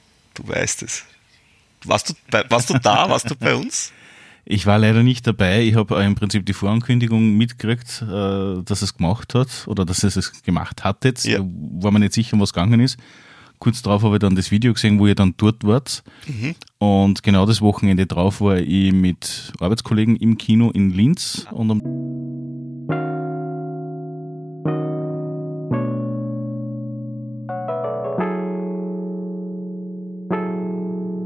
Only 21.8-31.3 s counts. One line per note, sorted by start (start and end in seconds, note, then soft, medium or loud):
21.80 21.85 C#3 medium
21.80 21.85 B3 medium
21.80 22.16 D#4 medium
21.80 21.85 E4 medium
21.80 22.15 D#5 loud
21.85 22.16 C#3 soft
21.85 22.16 B3 soft
21.85 22.16 E4 soft
22.89 24.19 D#3 medium
22.89 24.20 C#4 medium
22.89 24.20 F#4 medium
22.89 24.21 F5 loud
24.65 25.63 D#3 medium
24.65 25.63 C#4 medium
24.65 25.64 F#4 medium
24.65 25.64 D#5 medium
25.71 27.01 B2 medium
25.71 27.02 A3 medium
25.71 27.02 D4 medium
25.71 27.03 C#5 loud
27.49 27.68 C#5 soft
27.49 27.67 F#5 medium
27.68 27.83 B4 medium
27.68 27.83 E5 medium
27.84 28.03 A4 medium
27.84 28.02 D5 medium
28.04 28.19 G#4 medium
28.04 28.37 C#5 medium
28.18 29.48 F#3 medium
28.18 29.49 E4 medium
28.18 29.49 G#4 medium
28.18 29.50 A4 loud
30.30 31.26 F#3 medium
30.30 31.26 E4 medium
30.30 31.26 G#4 medium
30.30 31.26 A4 loud